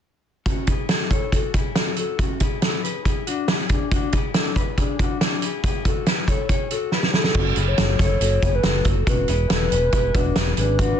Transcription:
0.46 C#4 F#4, kick, closed hi-hat
0.67 E4 G#4, kick, closed hi-hat
0.89 F#4 A4, snare, closed hi-hat
1.11 A4 C#5, kick, closed hi-hat
1.32 F#4 A4, kick, closed hi-hat
1.54 E4 G#4, kick, closed hi-hat
1.76 F#4 A4, snare, closed hi-hat
1.96 F#4 A4, closed hi-hat
2.19 C#4 F#4, kick, closed hi-hat
2.40 E4 G#4, kick, closed hi-hat
2.62 E4 A4, snare, closed hi-hat
2.84 G#4 B4, closed hi-hat
3.05 E4 G#4, kick, closed hi-hat
3.27 D4 F#4, closed hi-hat
3.48 E4 G#4, snare, closed hi-hat
3.69 D4 G#4, kick, closed hi-hat
3.92 D4 F#4, kick, closed hi-hat
4.12 E4 G#4, kick, closed hi-hat
4.34 D4 A4, snare, closed hi-hat
4.56 G#4 B4, kick, closed hi-hat
4.78 D4 G#4, kick, closed hi-hat
4.99 D4 F#4, kick, closed hi-hat
5.21 D4 G#4, snare, closed hi-hat
5.42 E4 G#4, closed hi-hat
5.64 E4 G#4, kick, closed hi-hat
5.85 F#4 A4, kick, closed hi-hat
6.06 G#4 B4, snare, closed hi-hat
6.28 A4 C#5, kick, closed hi-hat
6.49 G#4 C#5, kick, closed hi-hat
6.71 F#4 A4, closed hi-hat
6.92 G#4 B4, snare
7.03 snare
7.14 E4 G#4 A4, snare
7.24 snare
7.34 F#1 C#4 F#4, kick, crash
7.56 F#1 E4 G#4, closed hi-hat
7.68 C#5
7.78 F#1 F#4 A4, snare, closed hi-hat
7.99 F#1 A4 C#5, kick, snare, closed hi-hat
8.20 F#1 F#4 A4, closed hi-hat
8.42 F#1 E4 G#4, kick, closed hi-hat
8.55 B4
8.63 F#1 F#4 A4, snare, closed hi-hat
8.85 F#1 F#4 A4, kick, closed hi-hat
9.07 E1 C#4 F#4 B4, kick, closed hi-hat
9.28 E1 E4 G#4 B4, closed hi-hat
9.50 E1 E4 A4, snare, closed hi-hat
9.72 E1 G#4 B4, closed hi-hat
9.92 E1 E4 G#4, kick, closed hi-hat
10.15 E1 D4 F#4, kick, closed hi-hat
10.36 E1 E4 G#4, snare, closed hi-hat
10.57 G#1 D4 G#4 B4, closed hi-hat
10.79 D4 F#4, kick, closed hi-hat

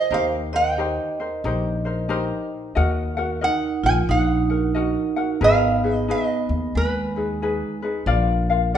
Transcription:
Already playing: F4 G#4 A#4 D#5
0.11 D#2 D#4 G4 A#4 C5 F5
0.53 D#4 A#4 C5 D#5 G5
0.78 D#4 G4 A#4 C5
1.20 D#4 A#4 C5
1.44 A#1 D#4 G4 A#4 C5
1.85 D#4 A#4 C5
2.09 D#4 G4 A#4 C5
2.75 D#2 F#4 A#4 D#5 F#5
3.17 F#4 A#4 F#5
3.41 D#4 A#4 D#5 F#5
3.83 A#1 F4 G#5
4.09 A#1 D#4 F#5
4.50 F#4 A#4 F#5
4.75 F#4 A#4 D#5 F#5
5.16 F#4 A#4 F#5
5.41 G#1 B3 D#4 G#4 A#4 B4 F5
5.84 D#4 G#4 B4
5.95 D#5
6.08 B3 D#4 G#4 B4 D#5
6.49 D#2
6.75 D#2 G#3 B4
7.16 D#4 G#4 B4
7.42 D#4 G#4 B4
7.82 D#4 G#4 B4
8.06 A#1 F4 A#4 D5 F5
8.50 F4 A#4 F5

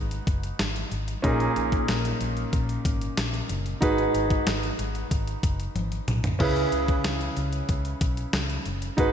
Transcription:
Already playing: G#1 G#2 D#4 F#4 G#4 B4
0.11 closed hi-hat
0.27 F#1, kick, closed hi-hat
0.43 closed hi-hat
0.59 G#1, snare, closed hi-hat
0.76 closed hi-hat
0.92 G#1, closed hi-hat
1.08 closed hi-hat
1.22 A#1 A#2 C#4 D#4 G#4 A#4, kick, closed hi-hat
1.40 closed hi-hat
1.56 A#1, closed hi-hat
1.72 kick, closed hi-hat
1.88 A#1, snare, closed hi-hat
2.05 closed hi-hat
2.21 A#1, closed hi-hat
2.37 closed hi-hat
2.53 A#1, kick, closed hi-hat
2.69 closed hi-hat
2.85 G#1, kick, closed hi-hat
3.01 closed hi-hat
3.17 A#1, snare, closed hi-hat
3.34 closed hi-hat
3.49 F#1, closed hi-hat
3.66 closed hi-hat
3.81 G#1 G#2 D#4 F#4 G#4 B4, kick, closed hi-hat
3.98 closed hi-hat
4.14 G#1, closed hi-hat
4.30 kick, closed hi-hat
4.46 G#1, snare, closed hi-hat
4.63 closed hi-hat
4.79 G#1, closed hi-hat
4.95 closed hi-hat
5.11 G#1, kick, closed hi-hat
5.27 closed hi-hat
5.43 F#1, kick, closed hi-hat
5.60 closed hi-hat
5.75 G#1, closed hi-hat, high tom
5.92 closed hi-hat
6.08 B1, closed hi-hat, mid tom
6.24 closed hi-hat, floor tom
6.39 C#2 C#3 C#4 E4 G#4 B4, kick, crash
6.56 closed hi-hat
6.72 C#2, closed hi-hat
6.88 kick, closed hi-hat
7.04 C#2, snare, closed hi-hat
7.21 closed hi-hat
7.37 C#2, closed hi-hat
7.53 closed hi-hat
7.69 C#2, kick, closed hi-hat
7.85 closed hi-hat
8.01 B1, kick, closed hi-hat
8.17 closed hi-hat
8.33 C#2, snare, closed hi-hat
8.50 closed hi-hat
8.66 F#1, closed hi-hat
8.82 closed hi-hat
8.97 G#1 G#2 D#4 F#4 G#4 B4, kick, closed hi-hat

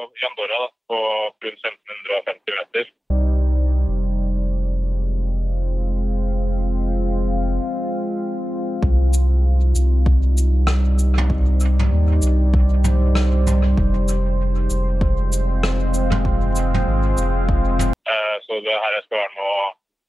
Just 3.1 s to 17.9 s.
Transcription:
Already playing: C2 G3 D#4 C5 D5
3.88 F1 G#3
4.00 C4 F4
4.47 F5
8.83 C2 G3, kick
8.90 D#4
9.13 cabasa
9.62 C5
9.75 C2, cabasa
9.83 D5
10.06 kick
10.38 cabasa
10.67 cross-stick
10.99 cabasa
11.18 mid tom
11.30 kick
11.60 cabasa
11.79 mid tom
11.92 D#2
12.22 C2, cabasa
12.54 kick
12.84 mid tom, cabasa
13.15 cross-stick
13.47 mid tom, cabasa
13.77 F1 G#3, kick
13.91 C4
14.08 cabasa
14.19 F4
14.64 F5
14.70 F1, cabasa
15.01 kick
15.32 cabasa
15.63 cross-stick
15.94 cabasa
16.12 mid tom
16.25 kick
16.56 cabasa
16.74 mid tom
16.87 G#1
17.17 F1, cabasa
17.49 kick
17.79 mid tom, cabasa

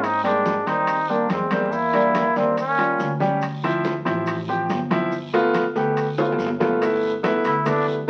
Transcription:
Already playing: G#2
0.04 C4 D#4, high conga, high timbale, long guiro, maracas
0.23 G3 G#3 A#3 C4 D4, high conga, high timbale
0.46 high conga, short guiro, maracas
0.66 D#2 G3 A#3 C4 D#4, high conga, high timbale, short guiro, maracas
0.87 high conga, high timbale, long guiro, maracas
1.09 G3 A#3 C4 D4, high conga
1.29 E2 G#3 C4, high conga, high timbale, short guiro, maracas
1.51 G3 G#3 A#3 C4, high conga, high timbale, short guiro, maracas
1.72 A#3 E4, high conga, long guiro, maracas
1.93 G3 A#3 D4, high conga, high timbale
2.15 high conga, high timbale, short guiro, maracas
2.35 D#2 G3 A#3 C4 D4, high conga, short guiro, maracas
2.57 A#3 C#4, high conga, high timbale, long guiro, maracas
2.78 G3 C#4 F4, high conga, high timbale
3.00 D2, high conga, short guiro, maracas
3.20 G3 C#4 G4, high conga, short guiro, maracas
3.42 high conga, high timbale, long guiro, maracas
3.63 F3 C4 E4, high conga, high timbale
3.84 high conga, short guiro, maracas
4.05 A1 F3 C4 E4, high conga, high timbale, short guiro, maracas
4.26 high conga, high timbale, long guiro, maracas
4.48 F3 C4 G4, high conga
4.69 G1, high conga, high timbale, low timbale, short guiro, maracas
4.90 F3 C4 E4, high conga, high timbale, short guiro, maracas
5.12 high conga, long guiro, maracas
5.33 A3 B3 F4, high conga, high timbale
5.54 high conga, high timbale, short guiro, maracas
5.75 D2 A3 B3 G4, high conga, short guiro, maracas
5.97 high conga, high timbale, long guiro, maracas
6.18 A3 B3 F4, high conga, high timbale
6.32 low timbale
6.38 G1, high conga, short guiro, maracas
6.46 low timbale
6.60 A3 B3 F4, high conga, low timbale, short guiro, maracas
6.82 A3 B3 E4, high conga, high timbale, long guiro, maracas
7.03 high conga, maracas
7.23 A3 B3 E4, high conga, high timbale, short guiro, maracas
7.44 D2 E4, high conga, high timbale, short guiro, maracas
7.65 A3 B3 D4 E4, high conga, low conga, high timbale, long guiro, maracas
7.87 G3, high conga, maracas

